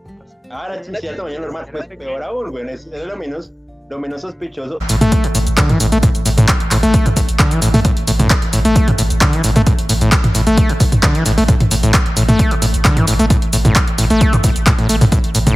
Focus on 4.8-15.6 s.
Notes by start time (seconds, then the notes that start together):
4.89 A1 A2, open hi-hat, shaker
5.01 A1 A3, closed hi-hat, mid tom, shaker
5.12 kick, closed hi-hat, shaker
5.24 A1 A2, closed hi-hat
5.35 A1 A2, open hi-hat, shaker
5.47 A1, closed hi-hat, shaker
5.57 D3, kick, clap, closed hi-hat, shaker
5.69 A1 E3, closed hi-hat, mid tom
5.80 A1 A2, open hi-hat, shaker
5.92 A1 A3, closed hi-hat, shaker
6.03 A2, kick, closed hi-hat, shaker
6.15 A1, closed hi-hat, shaker
6.26 A1 A2, open hi-hat, shaker
6.38 A1 A2, closed hi-hat, mid tom, shaker
6.48 kick, clap, closed hi-hat, shaker
6.60 A1, closed hi-hat
6.71 A1 A2, clap, open hi-hat, shaker
6.83 A1 A3, closed hi-hat, shaker
6.94 kick, closed hi-hat, shaker
7.06 A1 A2, closed hi-hat, mid tom, shaker
7.17 A1 A2, kick, open hi-hat, shaker
7.29 A1, closed hi-hat, shaker
7.39 D3, kick, clap, closed hi-hat, shaker
7.51 A1 E3, closed hi-hat, shaker
7.62 A1 A2, open hi-hat, shaker
7.74 A1 A3, mid tom, open hi-hat, shaker
7.85 A2, kick, closed hi-hat, shaker
7.97 A1, closed hi-hat
8.07 A1 A2, open hi-hat, shaker
8.19 A1 A2, closed hi-hat, mid tom, shaker
8.30 kick, clap, closed hi-hat, shaker
8.42 A1, closed hi-hat
8.53 A1 A2, open hi-hat, shaker
8.65 A1 A3, closed hi-hat, shaker
8.76 kick, closed hi-hat, shaker
8.88 A1 A2, closed hi-hat, mid tom
8.98 A1 A2, open hi-hat, shaker
9.10 A1, closed hi-hat, shaker
9.21 D3, kick, clap, closed hi-hat, shaker
9.33 A1 E3, closed hi-hat
9.44 A1 A2, open hi-hat, shaker
9.56 A1 A3, closed hi-hat, mid tom, shaker
9.67 A2, kick, closed hi-hat, shaker
9.79 A1, closed hi-hat
9.89 A1 A2, open hi-hat, shaker
10.01 A1 A2, closed hi-hat, shaker
10.12 kick, clap, closed hi-hat, shaker
10.24 A1, closed hi-hat, mid tom
10.35 A1 A2, open hi-hat, shaker
10.47 A1 A3, closed hi-hat, shaker
10.57 kick, closed hi-hat, shaker
10.69 A1 A2, closed hi-hat
10.80 A1 A2, kick, open hi-hat, shaker
10.92 A1, closed hi-hat, mid tom, shaker
11.03 D3, kick, clap, closed hi-hat, shaker
11.15 A1 E3, closed hi-hat
11.26 A1 A2, open hi-hat, shaker
11.38 A1 A3, open hi-hat, shaker
11.48 A2, kick, closed hi-hat, shaker
11.60 A1, closed hi-hat, mid tom
11.71 A1 A2, open hi-hat, shaker
11.83 A1 A2, closed hi-hat, shaker
11.94 kick, clap, closed hi-hat, shaker
12.06 A1, closed hi-hat
12.16 A1 A2, open hi-hat, shaker
12.29 A1 A3, closed hi-hat, mid tom, shaker
12.39 kick, closed hi-hat, shaker
12.51 A1 A2, closed hi-hat
12.62 A1 A2, open hi-hat, shaker
12.74 A1, closed hi-hat, shaker
12.85 D3, kick, clap, closed hi-hat, shaker
12.97 A1 E3, closed hi-hat, mid tom
13.07 A1 A2, open hi-hat, shaker
13.19 A1 A3, closed hi-hat, shaker
13.30 A2, kick, closed hi-hat, shaker
13.42 A1, closed hi-hat
13.53 A1 A2, open hi-hat, shaker
13.65 A1 A2, closed hi-hat, mid tom, shaker
13.76 kick, clap, closed hi-hat, shaker
13.88 A1, closed hi-hat
13.98 A1 A2, open hi-hat, shaker
14.10 A1 A3, closed hi-hat, shaker
14.21 kick, closed hi-hat, shaker
14.33 A1 A2, closed hi-hat, mid tom, shaker
14.44 A1 A2, kick, open hi-hat, shaker
14.56 A1, closed hi-hat, shaker
14.67 A2, kick, clap, closed hi-hat, shaker
14.78 A1 A2, closed hi-hat
14.89 A1 A3, open hi-hat, shaker
15.01 A1 A2, mid tom, open hi-hat, shaker
15.12 A2, kick, closed hi-hat, shaker
15.24 A1, closed hi-hat
15.35 A1 A2, open hi-hat, shaker
15.47 A1 A2, closed hi-hat, mid tom, shaker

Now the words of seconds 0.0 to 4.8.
Ah, la chinchilla de tamaño normal, pues peor aún, güey, es, es lo menos, lo menos sospechoso.